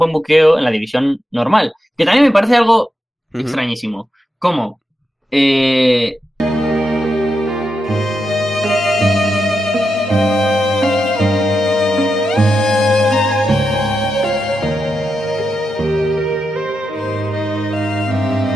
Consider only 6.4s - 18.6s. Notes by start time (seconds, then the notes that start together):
Already playing: D#2 D#4 G#4 D#5
6.59 G4 A#4
7.04 G4
7.47 F4
7.87 G#2 C5 D#5
8.27 D#5
8.63 G#3 F5
9.01 G2 E5
9.38 D#5
9.74 A#3 E5
10.10 G2 C5 G5
10.82 C#4 F5
11.18 G2 A#4 D#5
11.98 C#4
12.36 G#2 C5 G#5
13.11 C4 A#5
13.31 G#5
13.47 C#2 C#5 G5
14.23 F4 F5
14.62 D#2 A#4 D#5
15.39 G#4
15.77 D#2 G4
16.17 A#4
16.55 C5
16.94 G#2 D#4 C5
17.34 D#5
17.73 F5
18.10 G2 C4 G4 E5
18.46 D#5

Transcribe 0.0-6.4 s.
buen buqueo en la división normal. Que también me parece algo uh -huh. extrañísimo. ¿Cómo? Eh,